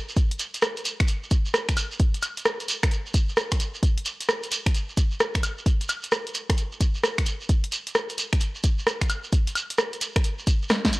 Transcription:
0.09 shekere soft
0.17 kick loud
0.17 closed hi-hat medium
0.17 shekere medium
0.31 closed hi-hat medium
0.39 closed hi-hat loud
0.39 shekere loud
0.54 closed hi-hat medium
0.54 shekere soft
0.62 cross-stick loud
0.62 shekere medium
0.77 closed hi-hat soft
0.77 shekere soft
0.85 closed hi-hat loud
0.85 shekere medium
1.00 finger snap medium
1.00 kick loud
1.00 closed hi-hat medium
1.00 shekere soft
1.08 closed hi-hat medium
1.08 shekere medium
1.23 shekere soft
1.31 kick loud
1.31 closed hi-hat loud
1.31 shekere loud
1.46 shekere soft
1.54 cross-stick loud
1.54 shekere medium
1.69 finger snap medium
1.69 kick medium
1.69 closed hi-hat soft
1.69 shekere soft
1.77 closed hi-hat loud
1.77 high woodblock medium
1.77 shekere loud
1.92 shekere soft
1.99 kick loud
1.99 closed hi-hat medium
1.99 shekere soft
2.14 closed hi-hat medium
2.14 shekere soft
2.22 closed hi-hat loud
2.22 high woodblock medium
2.22 shekere loud
2.37 closed hi-hat medium
2.37 shekere soft
2.45 cross-stick loud
2.45 shekere medium
2.60 closed hi-hat soft
2.60 shekere soft
2.68 closed hi-hat loud
2.68 shekere loud
2.83 finger snap medium
2.83 kick loud
2.83 cross-stick medium
2.83 closed hi-hat medium
2.83 shekere soft
2.91 closed hi-hat medium
2.91 shekere medium
3.06 shekere soft
3.14 kick loud
3.14 closed hi-hat loud
3.14 shekere loud
3.29 shekere soft
3.37 cross-stick loud
3.37 shekere medium
3.52 finger snap medium
3.52 kick medium
3.52 closed hi-hat medium
3.52 shekere soft
3.60 closed hi-hat loud
3.60 shekere medium
3.74 shekere soft
3.83 kick loud
3.83 closed hi-hat medium
3.83 shekere medium
3.98 closed hi-hat medium
4.06 closed hi-hat loud
4.06 shekere medium
4.21 closed hi-hat medium
4.21 shekere soft
4.29 cross-stick loud
4.29 shekere medium
4.43 closed hi-hat soft
4.43 shekere soft
4.52 closed hi-hat loud
4.52 shekere loud
4.66 finger snap medium
4.66 kick loud
4.66 closed hi-hat medium
4.66 shekere soft
4.75 closed hi-hat medium
4.75 shekere medium
4.89 shekere soft
4.97 kick loud
4.97 closed hi-hat loud
4.97 shekere medium
5.11 shekere soft
5.20 cross-stick loud
5.20 shekere medium
5.35 finger snap medium
5.35 kick medium
5.35 closed hi-hat medium
5.35 shekere soft
5.43 closed hi-hat loud
5.43 high woodblock medium
5.43 shekere medium
5.58 shekere soft
5.66 kick loud
5.66 closed hi-hat medium
5.66 shekere soft
5.81 closed hi-hat medium
5.81 shekere soft
5.89 closed hi-hat loud
5.89 high woodblock medium
5.89 shekere medium
6.03 closed hi-hat medium
6.03 shekere soft
6.12 cross-stick loud
6.12 shekere medium
6.27 closed hi-hat soft
6.27 shekere soft
6.34 closed hi-hat loud
6.34 shekere loud
6.50 finger snap medium
6.50 kick loud
6.50 cross-stick medium
6.50 closed hi-hat medium
6.50 shekere soft
6.58 closed hi-hat medium
6.58 shekere medium
6.72 shekere soft
6.81 kick loud
6.81 closed hi-hat loud
6.81 shekere medium
6.95 shekere soft
7.04 cross-stick loud
7.04 shekere medium
7.18 finger snap medium
7.18 kick medium
7.18 closed hi-hat medium
7.18 shekere soft
7.26 closed hi-hat loud
7.26 shekere medium
7.41 shekere soft
7.49 kick loud
7.49 closed hi-hat medium
7.49 shekere soft
7.64 closed hi-hat medium
7.72 closed hi-hat loud
7.72 shekere medium
7.87 closed hi-hat medium
7.87 shekere soft
7.95 cross-stick loud
7.95 shekere soft
8.09 closed hi-hat soft
8.09 shekere soft
8.18 closed hi-hat loud
8.18 shekere medium
8.33 finger snap medium
8.33 kick loud
8.33 closed hi-hat medium
8.33 shekere soft
8.40 closed hi-hat medium
8.40 shekere medium
8.55 shekere soft
8.64 kick loud
8.64 closed hi-hat loud
8.64 shekere medium
8.79 shekere soft
8.87 cross-stick loud
8.87 shekere medium
9.01 finger snap medium
9.01 kick medium
9.01 closed hi-hat medium
9.01 shekere soft
9.09 closed hi-hat loud
9.09 high woodblock medium
9.09 shekere medium
9.24 shekere soft
9.33 kick loud
9.33 closed hi-hat medium
9.33 shekere soft
9.47 closed hi-hat medium
9.47 shekere soft
9.55 closed hi-hat loud
9.55 high woodblock medium
9.55 shekere loud
9.70 closed hi-hat medium
9.70 shekere soft
9.78 cross-stick loud
9.78 shekere medium
9.93 closed hi-hat soft
9.93 shekere soft
10.01 closed hi-hat loud
10.01 shekere medium
10.16 finger snap medium
10.16 kick loud
10.16 cross-stick medium
10.16 closed hi-hat medium
10.16 shekere soft
10.24 closed hi-hat medium
10.24 shekere medium
10.39 shekere soft
10.47 kick loud
10.47 closed hi-hat loud
10.47 shekere medium
10.62 shekere soft
10.69 cross-stick loud
10.69 snare medium
10.69 shekere medium
10.85 kick medium
10.85 snare medium
10.85 closed hi-hat medium
10.85 shekere soft
10.93 closed hi-hat loud
10.93 shekere medium

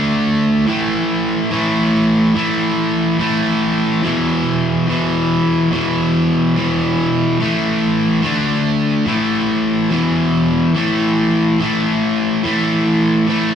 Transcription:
0.00 0.65 D3 medium
0.00 0.68 A3 medium
0.00 0.67 D4 medium
0.67 1.50 A2 medium
0.67 1.51 E3 loud
0.67 1.53 A3 loud
1.50 2.33 A2 medium
1.50 2.36 E3 medium
1.50 2.35 A3 medium
2.35 3.17 A2 medium
2.35 3.20 E3 medium
2.35 3.19 A3 loud
3.18 4.02 A2 medium
3.18 4.04 E3 medium
3.18 4.03 A3 medium
4.02 4.87 E2 medium
4.02 4.86 B2 medium
4.02 4.89 E3 loud
4.87 5.70 E2 medium
4.87 5.71 B2 medium
4.87 5.74 E3 medium
5.71 6.54 E2 medium
5.71 6.55 B2 medium
5.71 6.55 E3 medium
6.55 7.38 E2 medium
6.55 7.39 B2 medium
6.55 7.39 E3 medium
7.39 8.22 A2 medium
7.39 8.23 E3 medium
7.39 8.22 A3 loud
8.22 9.05 D3 medium
8.22 9.06 A3 medium
8.22 9.07 D4 loud
9.06 9.89 A2 medium
9.06 9.90 E3 medium
9.06 9.91 A3 medium
9.90 10.74 E2 medium
9.90 10.74 B2 loud
9.90 10.75 E3 loud
10.74 11.59 A2 medium
10.74 11.61 E3 medium
10.74 11.62 A3 medium
11.60 12.43 A2 medium
11.60 12.45 E3 medium
11.60 12.46 A3 medium
12.43 13.27 A2 medium
12.43 13.29 E3 medium
12.43 13.30 A3 medium
13.27 13.55 A2 medium
13.27 13.55 E3 medium
13.27 13.55 A3 medium

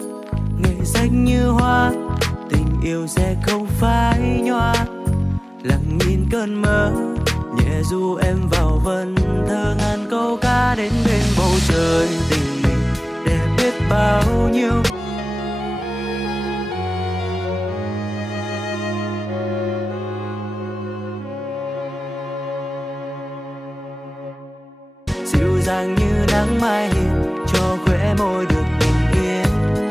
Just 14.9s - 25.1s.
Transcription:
14.95 15.71 C#2 medium
14.95 15.80 G#4 medium
14.95 15.20 F5 medium
15.18 15.40 D#5 medium
15.39 16.24 F4 medium
15.39 15.62 F5 medium
15.60 15.83 F#5 medium
15.81 16.60 C#2 medium
15.81 16.27 A#4 medium
15.81 16.73 G#5 loud
16.25 16.71 F4 medium
16.25 16.73 G#4 medium
16.71 17.57 F#2 medium
16.71 17.18 F#4 medium
16.71 17.68 A#4 medium
16.71 17.22 F#5 medium
17.18 17.67 F#4 medium
17.18 17.46 F5 medium
17.45 17.70 C#5 medium
17.68 18.59 G#2 medium
17.68 18.75 G#4 medium
17.68 19.28 D#5 loud
18.18 19.27 F4 medium
18.72 19.75 G#2 medium
18.72 19.30 F4 medium
19.29 19.89 F4 medium
19.29 19.92 F#4 medium
19.29 19.89 C#5 medium
19.90 21.11 G#2 medium
19.90 20.57 F#4 medium
19.90 20.59 G#4 medium
19.90 21.24 C5 medium
20.59 21.25 F#4 soft
21.26 24.27 C#3 soft
21.26 24.27 C#4 soft
21.26 24.27 F4 medium
21.26 24.27 C#5 medium

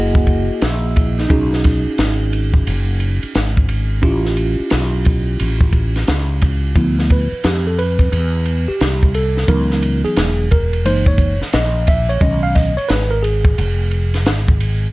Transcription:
0.00 0.47 F#1 medium
0.00 1.27 A#3 medium
0.00 1.27 E4 medium
0.00 0.64 F#4 medium
0.00 1.28 G#4 medium
0.00 1.27 D#5 medium
0.15 kick medium
0.27 kick medium
0.27 ride soft
0.50 muted fretless electric bass stroke soft
0.62 1.27 A#1 medium
0.62 1.18 E4 medium
0.62 snare loud
0.62 hi-hat pedal soft
0.62 ride medium
0.96 kick medium
0.96 ride medium
1.18 2.51 D#4 medium
1.18 snare soft
1.18 ride soft
1.29 1.83 B1 loud
1.29 3.98 C#4 medium
1.29 3.98 D#4 medium
1.29 3.99 F#4 medium
1.29 3.99 G#4 medium
1.29 kick loud
1.29 ride medium
1.53 snare soft
1.64 kick loud
1.64 snare soft
1.64 ride medium
1.86 muted fretless electric bass stroke soft
1.98 2.63 G#1 medium
1.98 snare loud
1.98 hi-hat pedal medium
1.98 ride medium
2.33 ride medium
2.54 kick medium
2.67 3.20 F#1 medium
2.67 ride medium
3.00 ride soft
3.23 muted fretless electric bass stroke soft
3.23 ride soft
3.35 4.00 G#1 medium
3.35 snare loud
3.35 hi-hat pedal soft
3.35 ride medium
3.57 kick medium
3.69 ride medium
4.02 4.56 A1 loud
4.02 6.71 C#4 medium
4.02 6.72 E4 medium
4.02 6.72 F4 medium
4.02 6.72 G4 medium
4.02 kick loud
4.02 ride medium
4.26 snare soft
4.37 ride medium
4.59 muted fretless electric bass stroke soft
4.70 5.36 B1 medium
4.70 snare loud
4.70 hi-hat pedal medium
4.70 ride medium
5.05 kick medium
5.05 ride medium
5.39 6.04 A1 medium
5.39 ride medium
5.61 kick medium
5.73 kick medium
5.73 ride soft
5.96 snare soft
5.96 ride soft
6.08 6.72 C#2 medium
6.08 snare loud
6.08 hi-hat pedal soft
6.08 ride medium
6.42 kick medium
6.42 ride medium
6.75 7.29 D2 loud
6.75 7.25 F3 soft
6.75 7.25 B3 soft
6.75 7.25 E4 medium
6.75 kick loud
6.75 ride medium
6.99 snare soft
7.10 7.46 B4 medium
7.10 kick medium
7.10 ride medium
7.32 muted fretless electric bass stroke soft
7.44 8.09 F2 medium
7.44 7.65 G4 medium
7.44 snare loud
7.44 hi-hat pedal medium
7.44 ride medium
7.67 7.79 A4 medium
7.79 8.71 B4 medium
7.79 ride medium
7.99 kick medium
7.99 ride soft
8.12 8.65 E2 medium
8.12 ride medium
8.45 ride medium
8.68 9.11 G4 medium
8.68 muted fretless electric bass stroke soft
8.81 9.45 C2 medium
8.81 snare loud
8.81 hi-hat pedal soft
8.81 ride medium
9.03 kick medium
9.14 9.50 A4 medium
9.14 ride medium
9.37 snare soft
9.47 10.02 C#2 loud
9.47 10.46 E3 medium
9.47 10.46 F#3 soft
9.47 10.47 B3 soft
9.47 10.47 D#4 medium
9.47 10.01 A#4 medium
9.47 kick loud
9.47 ride medium
9.71 snare soft
9.83 ride medium
10.05 10.48 G#4 medium
10.05 muted fretless electric bass stroke soft
10.05 ride soft
10.17 10.85 E1 medium
10.17 snare loud
10.17 hi-hat pedal medium
10.17 ride medium
10.51 10.86 A#4 medium
10.51 kick medium
10.51 ride medium
10.73 ride soft
10.85 11.38 F#1 loud
10.85 11.34 E3 medium
10.85 11.34 G#3 soft
10.85 11.34 A#3 soft
10.85 11.35 D#4 medium
10.85 11.06 C5 medium
10.85 ride medium
11.06 11.39 C#5 medium
11.06 kick medium
11.18 kick medium
11.18 ride medium
11.41 muted fretless electric bass stroke soft
11.41 snare soft
11.53 12.18 A#1 medium
11.53 11.89 D#5 medium
11.53 snare loud
11.53 hi-hat pedal medium
11.53 ride medium
11.87 12.10 E5 medium
11.87 kick medium
11.87 ride medium
12.09 12.22 C#5 medium
12.09 ride soft
12.20 12.74 B1 loud
12.20 12.70 D#3 medium
12.20 12.70 G#3 soft
12.20 12.70 C#4 medium
12.20 12.42 D#5 loud
12.20 kick loud
12.20 ride medium
12.43 12.56 F5 medium
12.55 12.76 D#5 medium
12.55 kick medium
12.55 snare soft
12.55 ride medium
12.77 12.90 C#5 loud
12.77 muted fretless electric bass stroke soft
12.77 ride soft
12.88 13.54 G#1 loud
12.88 13.11 B4 loud
12.88 snare loud
12.88 hi-hat pedal medium
12.88 ride medium
13.11 13.24 A#4 medium
13.23 14.89 G#4 medium
13.23 ride medium
13.45 kick medium
13.58 14.26 F1 loud
13.58 ride medium
13.91 ride medium
14.14 snare soft
14.14 ride soft
14.26 14.91 G#1 medium
14.26 snare loud
14.26 hi-hat pedal soft
14.26 ride medium
14.48 kick loud
14.60 ride medium

